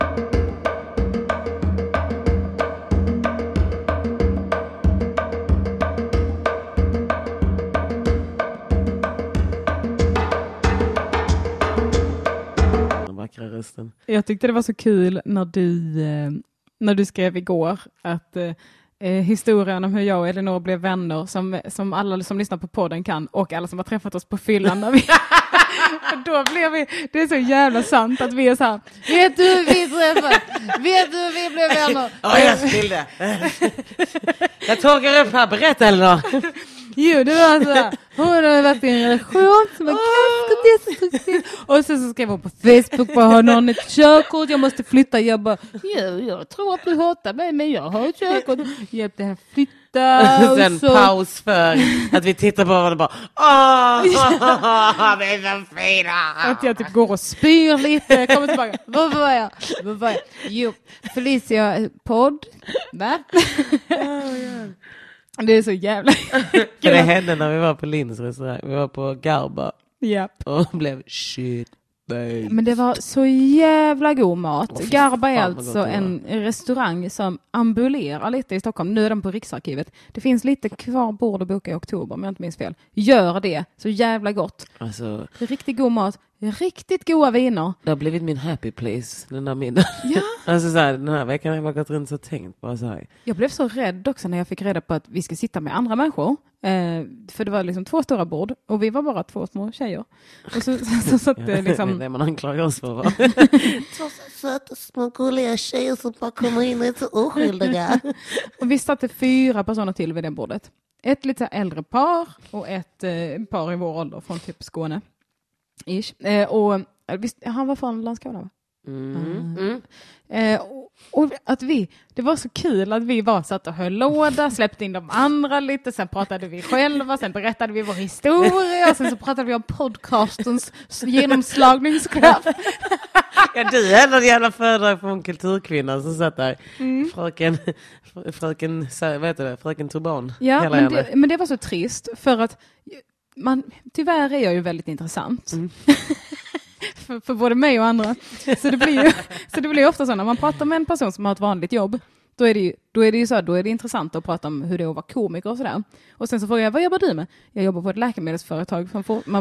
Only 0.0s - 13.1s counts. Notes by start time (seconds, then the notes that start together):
0.01 bombo rim, djembe slap, djembe tone
0.17 cowbell, high conga
0.33 bombo low, cowbell, low conga, djembe bass
0.49 djembe slap, djembe tone
0.65 bombo rim, cowbell, djembe slap
0.82 high conga
0.97 bombo low, cowbell, djembe slap, djembe tone, low conga
1.14 cowbell, high conga
1.29 bombo rim, djembe slap
1.46 cowbell, djembe tone
1.62 djembe slap, low conga, djembe bass
1.78 bombo rim, cowbell, high conga
1.94 bombo rim, djembe slap, high conga, djembe tone
2.10 cowbell, high conga
2.26 bombo rim, bombo low, cowbell, low conga, djembe bass
2.44 bombo rim, djembe slap
2.59 bombo rim, cowbell, djembe slap
2.91 bombo low, cowbell, djembe tone, low conga, djembe bass
3.07 bombo rim, cowbell, djembe slap, high conga
3.24 bombo rim, djembe slap
3.39 bombo rim, cowbell, djembe tone
3.56 bombo rim, bombo low, djembe slap, djembe bass, low conga
3.72 bombo rim, cowbell
3.88 bombo rim, djembe slap, djembe tone
4.04 cowbell, high conga
4.20 bombo rim, bombo low, cowbell, low conga, djembe bass
4.36 bombo rim, djembe slap, djembe tone
4.52 bombo rim, cowbell, djembe slap
4.84 bombo low, djembe tone, low conga, djembe bass
5.00 bombo rim, cowbell, djembe slap, high conga
5.17 bombo rim, djembe slap
5.32 bombo rim, cowbell, djembe tone
5.49 bombo rim, bombo low, djembe slap, djembe bass, low conga
5.65 bombo rim, cowbell
5.81 bombo rim, djembe slap, djembe tone
5.98 cowbell, high conga
6.13 bombo rim, bombo low, cowbell, low conga, djembe bass
6.29 djembe slap, djembe tone
6.46 bombo rim, cowbell, djembe slap
6.77 bombo low, cowbell, djembe tone, low conga, djembe bass
6.93 bombo rim, cowbell, high conga
7.10 bombo rim, djembe slap
7.26 bombo rim, cowbell, djembe tone
7.42 bombo rim, bombo low, djembe slap, djembe bass, low conga
7.58 bombo rim, cowbell
7.74 bombo rim, djembe slap, djembe tone
7.90 cowbell, high conga
8.06 bombo rim, bombo low, cowbell, low conga, djembe bass
8.39 bombo rim, cowbell, high conga
8.55 high conga
8.71 bombo low, cowbell, djembe tone, low conga, djembe bass
8.87 bombo rim, cowbell, high conga
9.03 bombo rim, djembe slap, high conga
9.19 bombo rim, cowbell, djembe slap, high conga, djembe tone
9.35 bombo rim, bombo low, low conga, djembe bass
9.52 bombo rim, cowbell
9.67 bombo rim, djembe slap, djembe tone
9.83 bombo rim, cowbell, high conga
9.99 bombo rim, bombo low, cowbell, djembe bass, low conga, shekere
10.16 bombo rim, djembe slap, djembe tone
10.31 bombo rim, cowbell, djembe slap
10.64 bombo low, cowbell, djembe slap, low conga, djembe bass, shekere
10.80 bombo rim, cowbell, djembe slap, high conga, djembe tone
10.96 bombo rim, djembe slap
11.12 bombo rim, cowbell, djembe slap, djembe tone
11.28 bombo rim, bombo low, djembe slap, djembe bass, low conga, shekere
11.45 bombo rim, cowbell
11.61 bombo rim, djembe slap, djembe tone, shekere
11.76 cowbell, high conga, djembe tone
11.93 bombo rim, bombo low, cowbell, low conga, djembe bass, shekere
12.09 bombo rim, djembe slap, djembe tone
12.25 bombo rim, cowbell, djembe slap
12.57 bombo low, cowbell, djembe tone, low conga, djembe bass, shekere
12.73 bombo rim, cowbell, djembe slap, high conga, djembe tone
12.91 bombo rim, djembe slap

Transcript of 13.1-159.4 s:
den vackra rösten. Jag tyckte det var så kul när du, eh, när du skrev igår att eh, historien om hur jag och Elinor blev vänner som, som alla som lyssnar på podden kan och alla som har träffat oss på fyllan. När vi, då blev vi, det är så jävla sant att vi är så här, vet du hur vi träffades? Vet du hur vi blev vänner? Ja, jag spillde. jag torkar upp här. Berätta Elinor. Jo, det var så. Hon har varit i en relation som var ganska. Och sen så skrev hon på Facebook, bara har någon ett körkort, jag måste flytta. Jag bara, ja, jag tror att du hatar mig, men jag har ett körkort. Hjälpte henne flytta. Och Sen så, paus för att vi tittar på varandra och bara Åh, vi är så fina! Att jag typ går och spyr lite, kommer tillbaka. Vad var jag? Vad var jag? Jo, Felicia podd. Va? Det är så jävla För det hände när vi var på Linns restaurang. Vi var på Garba Japp. och blev shit. Men det var så jävla god mat. Fy Garba är alltså en restaurang som ambulerar lite i Stockholm. Nu är den på Riksarkivet. Det finns lite kvar bord att boka i oktober om jag inte minns fel. Gör det. Så jävla gott. Alltså, Riktigt god mat. Riktigt goda viner. det har blivit min happy place, den där middagen. Ja. Alltså så här, den här veckan har jag bara gått runt och tänkt bara så här. Jag blev så rädd också när jag fick reda på att vi ska sitta med andra människor. Eh, för det var liksom två stora bord och vi var bara två små tjejer. Och så, så, så satt det Det är liksom... det man anklagar oss för. va? Två så söta små gulliga tjejer som bara kommer in och är så oskyldiga. Och vi satte fyra personer till vid det bordet. Ett lite så äldre par och ett eh, par i vår ålder från typ Skåne. Ish. Eh, och visst, han var från Landskrona va? Mm. Mm. Eh, och, och att vi, det var så kul att vi bara satt och höll låda, släppte in de andra lite, sen pratade vi själva, sen berättade vi vår historia, och sen så pratade vi om podcastens genomslagningskraft. Ja, du hade en jävla föredrag från kulturkvinnan som satt där. Mm. Fröken, fröken, vad heter det, fröken Turban. Ja, men det, men det var så trist för att man, tyvärr är jag ju väldigt intressant. Mm. för, för både mig och andra. Så det blir ju så det blir ofta så när man pratar med en person som har ett vanligt jobb, då är det ju, då är det ju så då är det intressant att prata om hur det är att vara komiker och sådär. Och sen så frågar jag, vad jobbar du med? Jag jobbar på ett läkemedelsföretag. Man